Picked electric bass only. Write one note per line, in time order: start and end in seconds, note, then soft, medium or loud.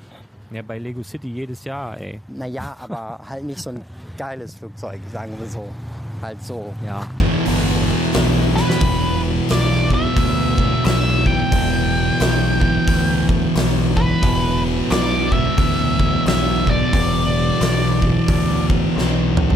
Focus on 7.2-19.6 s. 7.47 7.92 G1 loud
8.15 8.60 B1 medium
8.81 9.38 E1 medium
9.50 10.06 B1 medium
10.17 10.73 D2 medium
10.85 11.42 B1 medium
11.52 12.09 E1 medium
12.21 12.77 B1 medium
12.88 13.44 D2 medium
13.55 14.12 B1 medium
14.23 14.80 E1 loud
14.91 15.47 B1 medium
15.58 16.15 D2 medium
16.26 16.82 B1 medium
16.93 17.50 E1 loud
17.61 18.18 B1 medium
18.29 18.85 D2 medium
18.96 19.53 B1 medium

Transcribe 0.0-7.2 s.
ja, bei Lego City jedes Jahr, ey. Naja, aber halt nicht so ein geiles Flugzeug, sagen wir so. Halt so Ja.